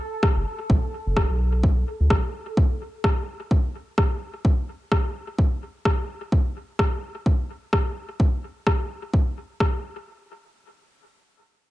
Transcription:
Already playing: synth texture A4
0.23 kick, cross-stick
0.36 sub bass F#1
0.70 sub bass B1, kick
1.06 sub bass F#1
1.17 kick, cross-stick
1.30 sub bass B1
1.63 kick
2.00 sub bass D2
2.10 kick, cross-stick
2.57 kick
3.04 kick, cross-stick
3.51 kick
3.98 kick, cross-stick
4.45 kick
4.92 kick, cross-stick
5.38 kick
5.85 kick, cross-stick
6.32 kick
6.79 kick, cross-stick
7.26 kick
7.73 kick, cross-stick
8.20 kick
8.67 kick, cross-stick
9.13 kick
9.60 kick, cross-stick

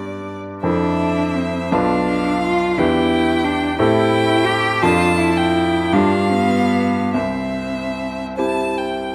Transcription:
Already playing: grand piano G2 G3 D4 D5, violin D5
0.63 grand piano F2 C4 E4 A4, cello D4, violin E5
1.36 cello C4
1.71 grand piano B1 D4 F4 B4, cello D4, violin F5
2.42 cello F4
2.78 grand piano E2 D4 G4 B4, cello E4, violin G5
3.44 cello D4
3.78 grand piano A2 C4 G4 A4, cello E4, violin G5
4.46 cello G4
4.83 grand piano F2 D4 F4 A4, cello F4, violin A5
5.18 cello E4
5.37 violin G5
5.93 grand piano G2 D4 F4 G4, cello D4, violin F5
6.33 cello B3
7.14 grand piano C2, cello C4, violin E5
8.37 grand piano C4 E4 G4, violin A5
8.78 violin G5

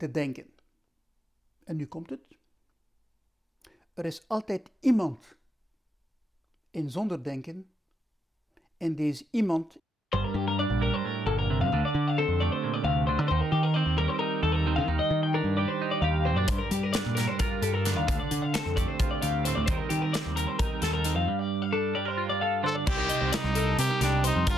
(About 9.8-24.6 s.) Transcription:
10.13 picked electric bass G1, clean electric guitar G2 C5
10.24 clean electric guitar A#4
10.34 picked electric bass G2, clean electric guitar G4
10.48 clean electric guitar A#4
10.59 clean electric guitar D4 D5
10.70 picked electric bass A#1
10.81 clean electric guitar G3 A#4
10.94 clean electric guitar C5
11.05 clean electric guitar A2 A#4
11.26 picked electric bass G1, clean electric guitar A#2 A4
11.39 clean electric guitar A#4
11.50 clean electric guitar C3
11.61 picked electric bass G2, clean electric guitar F5
11.72 picked electric bass D2, clean electric guitar D3
11.85 clean electric guitar D5
11.94 picked electric bass D3
12.08 clean electric guitar F5
12.18 clean electric guitar C4 A4
12.28 picked electric bass F2
12.40 clean electric guitar A3 G4 D5
12.52 clean electric guitar C5
12.64 clean electric guitar A#2
12.74 clean electric guitar D5
12.84 picked electric bass D2, clean electric guitar C3 F5
13.07 clean electric guitar D3 C5
13.19 picked electric bass D3, clean electric guitar D5
13.28 picked electric bass D#2, clean electric guitar D#3 C5
13.41 clean electric guitar A#4
13.52 picked electric bass D#3, clean electric guitar G4
13.63 clean electric guitar A#4
13.74 clean electric guitar C4 D5
13.86 picked electric bass D#2
13.98 clean electric guitar G3 A#4
14.08 clean electric guitar C5
14.19 clean electric guitar D#4 A#4
14.43 picked electric bass D#2, clean electric guitar A4
14.52 clean electric guitar A#4
14.67 clean electric guitar D#3 C4
14.76 picked electric bass D#3, clean electric guitar F5
14.88 picked electric bass D#2, clean electric guitar D#3
14.99 clean electric guitar D#5
15.10 picked electric bass D#3
15.23 clean electric guitar G5
15.34 clean electric guitar D4 A#4
15.44 picked electric bass G2
15.57 clean electric guitar G3 G4 D5
15.68 clean electric guitar C5
15.82 clean electric guitar D#4
15.91 clean electric guitar D5
16.01 picked electric bass D#2, clean electric guitar G4 F5
16.25 clean electric guitar A#2 C4 C5
16.35 picked electric bass F#2, clean electric guitar D4 D5
16.48 picked electric bass G2, clean electric guitar G2 C5, kick, closed hi-hat
16.58 clean electric guitar A#4
16.71 picked electric bass G3, clean electric guitar G4, closed hi-hat
16.83 clean electric guitar A#4
16.93 clean electric guitar D4 D5, snare, closed hi-hat
17.06 picked electric bass A#2
17.15 clean electric guitar G3 A#4, snare, closed hi-hat
17.28 clean electric guitar C5
17.39 clean electric guitar F4 A#4, kick, closed hi-hat
17.62 picked electric bass G2, clean electric guitar G4 A4, closed hi-hat
17.74 clean electric guitar A4 A#4
17.85 clean electric guitar D3 D4, snare, closed hi-hat
17.97 picked electric bass D#2, clean electric guitar F5
18.07 picked electric bass D2, clean electric guitar D3, kick, closed hi-hat
18.20 clean electric guitar D5
18.31 picked electric bass D3, closed hi-hat
18.42 clean electric guitar F5
18.54 clean electric guitar C4 A4, snare, closed hi-hat
18.66 picked electric bass F2
18.76 clean electric guitar A3 G4 D5, kick, closed hi-hat
18.88 clean electric guitar C5
18.99 clean electric guitar F4, kick, closed hi-hat
19.11 clean electric guitar D5
19.22 picked electric bass D2, clean electric guitar G4 F5, closed hi-hat
19.45 clean electric guitar A2 C4 C5, closed hi-hat
19.55 picked electric bass D2, clean electric guitar D5
19.66 picked electric bass D#2, clean electric guitar D#3 C5, kick, closed hi-hat
19.70 clean electric guitar G3 C4 D#4 A#4
19.78 clean electric guitar A#4
19.89 picked electric bass D#3, clean electric guitar G4, closed hi-hat
20.02 clean electric guitar A#4
20.13 clean electric guitar C4 D5, snare, closed hi-hat
20.26 picked electric bass D#2
20.36 clean electric guitar G3 A#4, closed hi-hat
20.47 clean electric guitar C5
20.59 clean electric guitar D#4 A#4, kick, closed hi-hat
20.82 picked electric bass D#2, clean electric guitar A4, snare, closed hi-hat
20.93 clean electric guitar A#4
21.04 clean electric guitar D#3 C4, closed hi-hat
21.16 picked electric bass F2, clean electric guitar F5
21.28 clean electric guitar G2
21.39 clean electric guitar D5
21.62 clean electric guitar F5
21.73 clean electric guitar D4 A4
21.95 clean electric guitar G3 G4 D5
22.05 clean electric guitar A#4 C5
22.17 clean electric guitar F4
22.30 clean electric guitar D5
22.41 clean electric guitar A4 F5
22.63 clean electric guitar D3 D4 C5, trumpet A4
22.75 clean electric guitar D5
22.87 picked electric bass C2, clean electric guitar C3 C4 D5, trumpet G4, kick, crash
22.97 clean electric guitar D#4 A#4
23.09 clean electric guitar D#4 D#5, closed hi-hat
23.21 picked electric bass C2, clean electric guitar C5
23.32 clean electric guitar G3 D5, trumpet D#4, snare, closed hi-hat
23.44 picked electric bass C2
23.55 clean electric guitar A4 A#4, closed hi-hat
23.78 picked electric bass C3, clean electric guitar C4 A#4, trumpet G4, closed hi-hat
23.91 clean electric guitar D#4
24.01 picked electric bass C2, clean electric guitar G3 G4, trumpet D4, snare, closed hi-hat
24.24 trumpet D#4, clean electric guitar C5, closed hi-hat
24.36 picked electric bass F2
24.47 picked electric bass G1, clean electric guitar G3 A#4, trumpet F4, kick, closed hi-hat

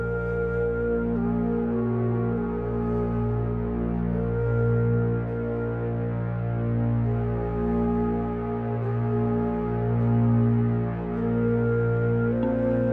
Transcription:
Already playing: synth drone A#1 A#2, shakuhachi A#4
1.16 shakuhachi G#4
1.72 shakuhachi F#4
2.32 shakuhachi A#4
2.37 shakuhachi G#4
4.10 shakuhachi A#4
5.27 shakuhachi A#4
7.03 shakuhachi G#4
8.81 shakuhachi G#4
9.98 shakuhachi G#4
11.14 shakuhachi A#4
12.32 shakuhachi C5
12.43 synth bell C4

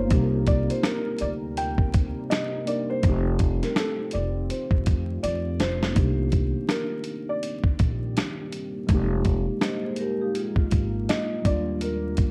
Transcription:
Already playing: tine electric piano A#3 B3 D#4 F4, ambient pad A#4, felt piano C5
0.06 tine electric piano A#3 C4
0.10 upright bass C2, ambient pad C3 G3 C4 G4, tine electric piano D#4 G4, kick, closed hi-hat
0.47 felt piano D5, kick, closed hi-hat
0.70 felt piano C5, closed hi-hat
0.83 felt piano A#4, finger snap, snare, closed hi-hat
1.19 upright bass D2, felt piano D5, closed hi-hat
1.57 felt piano G5, closed hi-hat
1.78 kick
1.94 kick, closed hi-hat
2.30 felt piano D#5, finger snap, snare, closed hi-hat
2.66 tine electric piano A#3 D4 D#4 A#4, felt piano D5, closed hi-hat
2.90 felt piano C5
3.02 upright bass F1, ambient pad D#3 F3 A3 F4, tine electric piano A3 C4, kick, closed hi-hat
3.07 tine electric piano D#4 G4
3.39 kick, closed hi-hat
3.63 felt piano A#4, snare, closed hi-hat
3.76 felt piano A4, finger snap, snare, closed hi-hat
4.11 upright bass F1, felt piano D5, closed hi-hat
4.50 felt piano C5, closed hi-hat
4.71 upright bass F1, kick
4.86 upright bass F2, kick, closed hi-hat
5.23 upright bass F2, felt piano D5, closed hi-hat
5.60 upright bass F1, felt piano C5, snare, closed hi-hat
5.83 snare
5.92 tine electric piano A#3 D4
5.96 upright bass C2, ambient pad D#3 G3 A#3 C4 G4, tine electric piano D#4 G4, kick, closed hi-hat
6.32 kick, closed hi-hat
6.69 felt piano A#4, finger snap, snare, closed hi-hat
7.04 closed hi-hat
7.29 felt piano D5
7.43 closed hi-hat
7.64 kick
7.79 upright bass A#1, kick, closed hi-hat
8.17 finger snap, snare, closed hi-hat
8.53 closed hi-hat
8.87 upright bass F1, ambient pad F3 G#3 D#4 G4, tine electric piano G#3 A#3, kick, closed hi-hat
8.92 tine electric piano D#4 G4
9.25 kick, closed hi-hat
9.61 vibraphone C5 D#5, finger snap, snare, closed hi-hat
9.84 vibraphone G#4 C5
9.96 vibraphone G4 A#4, closed hi-hat
10.21 vibraphone D#4 G4
10.35 vibraphone F4 G#4, closed hi-hat
10.56 vibraphone F4, kick
10.71 upright bass G#1, kick, closed hi-hat
11.09 felt piano D#5, finger snap, snare, closed hi-hat
11.42 upright bass D#2, ambient pad D3 G3 D4 F4, tine electric piano G3 A#3, kick, closed hi-hat
11.46 tine electric piano D4 F4, felt piano D5
11.81 felt piano A#4, closed hi-hat
12.17 kick, closed hi-hat

